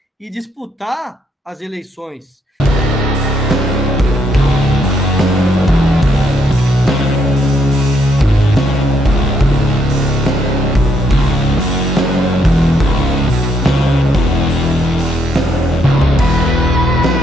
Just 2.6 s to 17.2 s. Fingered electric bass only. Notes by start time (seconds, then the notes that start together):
2.66 C#1
4.00 B1
4.34 C#1
4.83 F#1
5.68 E1
6.03 C#1
6.52 B1
6.87 C#2
8.21 G#1
8.56 C#2
9.06 C#1
9.41 C#1
10.75 B1
11.11 C#1
11.60 F#1
12.45 E1
12.81 C#1
13.30 B1
13.65 C#2
14.15 E1
15.84 C#1
16.19 E1
17.04 B1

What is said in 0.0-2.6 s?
e disputar as eleições,